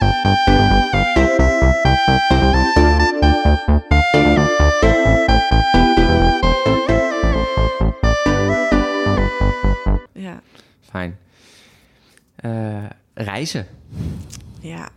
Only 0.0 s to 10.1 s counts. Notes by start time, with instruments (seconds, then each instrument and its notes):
0.01 analog synth bass G1, soprano saxophone G5
0.24 analog synth bass G1, soprano saxophone G5
0.47 analog synth bass G1, analog polysynth B3 D4 G4 B4
0.59 analog synth bass G1
0.70 analog synth bass G1
0.93 analog synth bass G1, soprano saxophone F5
1.16 analog synth bass C2, analog polysynth C4 E4 G4 C5, soprano saxophone E5
1.39 analog synth bass C2, soprano saxophone E5
1.62 analog synth bass C2
1.85 analog synth bass C2, soprano saxophone G5
2.08 analog synth bass C2
2.30 analog synth bass C2, analog polysynth C4 E4 G4 C5
2.42 analog synth bass C2
2.53 analog synth bass C2, soprano saxophone A5
2.76 analog synth bass D2, analog polysynth D4 F4 A4 D5
2.99 soprano saxophone A5
3.22 analog synth bass D2, soprano saxophone G5
3.45 analog synth bass D2
3.68 analog synth bass D2
3.91 analog synth bass D2, soprano saxophone F5
4.14 analog synth bass D2, analog polysynth D4 F4 A4 D5
4.25 analog synth bass D2
4.37 analog synth bass D2, soprano saxophone D5
4.60 analog synth bass D2
4.82 analog synth bass A1, analog polysynth C4 E4 A4 C5, soprano saxophone E5
5.05 analog synth bass A1
5.28 analog synth bass A1, soprano saxophone G5
5.51 analog synth bass A1, soprano saxophone G5
5.74 analog synth bass E1, analog polysynth B3 E4 G4 B4
5.97 analog synth bass E1, analog polysynth B3 E4 G4 B4
6.08 analog synth bass E1
6.20 analog synth bass E1
6.43 analog synth bass E1, soprano saxophone C5
6.66 analog synth bass A1, analog polysynth C4 E4 A4 C5
6.88 analog synth bass A1, analog polysynth C4 E4 A4 C5, soprano saxophone E5
7.11 soprano saxophone D5
7.23 analog synth bass A1
7.34 analog synth bass A1, soprano saxophone C5
7.57 analog synth bass A1
7.80 analog synth bass A1
8.03 analog synth bass A1, soprano saxophone D5
8.26 analog synth bass G1, analog polysynth B3 D4 G4 B4
8.49 soprano saxophone E5
8.72 analog synth bass G1, analog polysynth B3 D4 G4 B4, soprano saxophone D5
9.06 analog synth bass G1
9.18 analog synth bass G1, soprano saxophone B4
9.40 analog synth bass G1
9.63 analog synth bass G1
9.86 analog synth bass G1